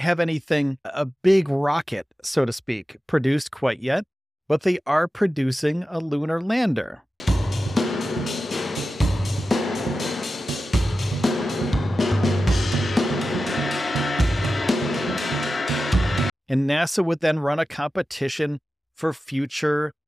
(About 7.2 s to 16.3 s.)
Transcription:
7.27 kick, closed hi-hat, high conga
7.52 closed hi-hat
7.66 low conga
7.76 snare, closed hi-hat
8.01 closed hi-hat
8.16 high conga, low conga
8.26 closed hi-hat
8.40 low conga
8.51 snare, closed hi-hat
8.65 low conga
8.75 closed hi-hat, low conga
9.00 kick, closed hi-hat, high conga
9.25 closed hi-hat
9.38 low conga
9.51 snare, closed hi-hat
9.75 closed hi-hat, low conga
9.87 high conga, low conga
10.00 snare, closed hi-hat
10.13 low conga
10.23 closed hi-hat
10.37 low conga
10.48 closed hi-hat, low conga
10.73 kick, closed hi-hat, high conga
10.99 closed hi-hat
11.11 low conga
11.24 snare, closed hi-hat
11.49 closed hi-hat, low conga
11.61 high conga, low conga
11.73 kick
11.99 snare
12.10 mid tom, low conga
12.23 snare, low conga
12.36 low conga
12.47 kick, crash, high conga, low conga
12.72 ride, low conga
12.85 low conga
12.97 snare, ride
13.10 low conga
13.21 ride
13.34 high conga
13.46 ride, low conga
13.57 low conga
13.71 ride
13.95 ride, low conga
14.19 kick, ride, high conga, low conga
14.44 ride, low conga
14.69 snare, ride
14.82 low conga
14.94 snare, ride
15.08 high conga
15.18 ride, low conga
15.32 low conga
15.43 ride
15.68 ride, low conga
15.92 kick, ride, high conga, low conga
16.17 ride, low conga

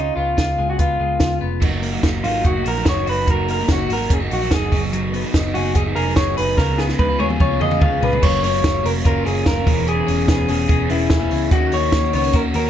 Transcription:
Already playing: C#3 D#4 F4
0.16 C#2 B3 F4
0.37 C#2 F4, kick, snare, closed hi-hat
0.59 C#2 G#3
0.70 F#4
0.79 C#2 B3 F4, kick, closed hi-hat
1.00 C#2 G#3
1.20 C#2 F4, kick, snare, closed hi-hat
1.41 F1 B3
1.61 F#1 F#3 A#3 D#4 F#4, kick, crash
1.82 A#3, open hi-hat
1.92 F#3 A#3 D#4 F#4
2.03 F#1 D#4, kick, snare, closed hi-hat
2.23 G#1 F#3 A#3 D#4 F4 F#4, open hi-hat
2.44 F#1 D#4 F#4, kick, closed hi-hat
2.56 A#3 D#4 F#4
2.64 A#1 F#4 A#4, open hi-hat
2.77 F#3 A#3 D#4 F#4
2.85 F#1 D#4 C#5, kick, snare, closed hi-hat
3.06 F#1 F#4 B4, open hi-hat
3.27 F#1 F#3 A#3 D#4 F#4 A#4, kick, closed hi-hat
3.48 A#3 A#4, open hi-hat
3.60 F#3 A#3 D#4 F#4
3.68 F#1 C#4 F#4, kick, snare, closed hi-hat
3.79 D#4
3.89 G#1 F#3 A#3 D#4 F#4 A#4, open hi-hat
4.10 F#1 C#4 G#4, kick, closed hi-hat
4.20 A#3 D#4 F#4
4.30 A#1 F#4, open hi-hat
4.42 F#3 A#3 D#4 F#4
4.51 F#1 D#4 G#4, kick, snare, closed hi-hat
4.72 F#1 F#3 B3 D#4 G#4, kick, open hi-hat
4.93 F#3, closed hi-hat
5.13 B3, open hi-hat
5.24 F#3 B3 D#4 G#4
5.34 F#1 D#4, kick, snare, closed hi-hat
5.54 F#1 F#3 B3 D#4 F#4 G#4, open hi-hat
5.75 F#1 D#4 G#4, kick, closed hi-hat
5.86 B3 D#4 G#4
5.96 F1 G#4 A#4, open hi-hat
6.06 F#3 B3 D#4 G#4
6.16 F#1 D#4 C#5, kick, snare, closed hi-hat
6.37 F#1 G#4 B4, open hi-hat
6.57 C#2 C#3 G#3 B3 F4 G#4 A#4, kick, snare
6.78 B3 G#4, snare
6.89 C#3 G#3 B3 F4 G#4, snare
6.99 C#2 D#4 B4, kick, high tom
7.09 F4
7.19 D#2 G#3 B3 F4 G#4 C#5, high tom
7.30 mid tom
7.40 C#2 F4 C#5, kick, mid tom
7.50 B3 F4 G#4
7.60 F2 F4 G#4 D#5, mid tom
7.70 C#3 G#3 B3 F4 G#4, mid tom
7.81 C#2 F4 G#4 F5, kick, mid tom
8.01 C#2 G#4 B4, floor tom
8.13 floor tom
8.22 F#1 F#3 A#3 C#4 F4 C#5, kick, crash
8.43 F#1 F#3 A#3 C#4 F4 C#5, open hi-hat
8.63 F#1 A#3, kick, snare, closed hi-hat
8.84 F1 F#3 A#3 C#4 F4 A#4, open hi-hat
9.04 F#1 F#3 A#3 C#4 F4 A#4, kick, closed hi-hat
9.24 F#1 F#3 A#3 C#4 F4 G#4, open hi-hat
9.45 F#1 F4 A#4, kick, snare, closed hi-hat
9.56 A#3 C#4 F4
9.65 E1 E3 B3 C#4 G#4, kick, open hi-hat
9.86 E3 G#4, closed hi-hat
10.06 E1 E3 B3 C#4 G#4, open hi-hat
10.27 E1 B3 G#4, kick, snare, closed hi-hat
10.48 E1 E3 B3 C#4 G#4, open hi-hat
10.69 E1 E3 B3 C#4 G#4, kick, closed hi-hat
10.89 E1 E3 B3 C#4 E4 G#4, open hi-hat
11.10 E1 G#4, kick, snare, closed hi-hat
11.20 B3 C#4 G#4
11.31 C#2 C#4, open hi-hat
11.51 D#2 D#3 A#3 C#4 F#4, kick, closed hi-hat
11.72 D#2 D#3 A#3 C#4 F#4 C#5, open hi-hat
11.92 D#2 A#3, kick, snare, closed hi-hat
12.12 C#2 D#3 A#3 B3 C#4 F#4 C#5, open hi-hat
12.24 C#4
12.33 D#2 D#3 A#3 C#4 F#4 A#4, kick, closed hi-hat
12.54 D#2 D#3 A#3 C#4 F#4 A#4, open hi-hat

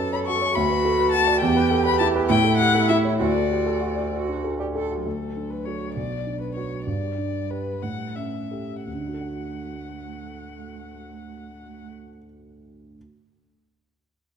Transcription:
Already playing: F#2 A4 C#5 A5
0.00 B4
0.13 C#5 B5
0.26 F#4 C#6
0.42 C#5
0.55 D2 F#4 B5
0.70 B4
0.85 A4
0.99 B4
1.12 F#4 A5
1.27 D5
1.41 E2 G4 G5
1.56 B4
1.71 A4
1.85 B4 B5
1.99 E4 A5
2.15 B4
2.29 A2 E4 G5
2.44 A4
2.58 G4 F#5
2.75 A4
2.89 E4 E5
3.05 C#5
3.20 D2 F#4 D5
3.35 A4
3.51 G4
3.66 A4
3.81 F#4
3.97 D5
4.12 F#4
4.28 D4
4.44 A4
4.60 G4 D5
4.75 A4
4.91 F#4
5.05 D2 F#3 A4
5.36 D4
5.51 B4
5.65 F#4 A4 C#5
5.95 B1 D5
6.26 D4
6.41 B4
6.56 F#4 B4 C#5
6.86 G2 G3 D5
7.18 D4
7.50 G4 B4
7.82 A2 F#5
8.15 C#4 E5
8.51 G4 A4
8.86 D2 A3 F#5
8.93 D3
9.00 D4
9.07 F#4
9.14 A4
9.21 F#5

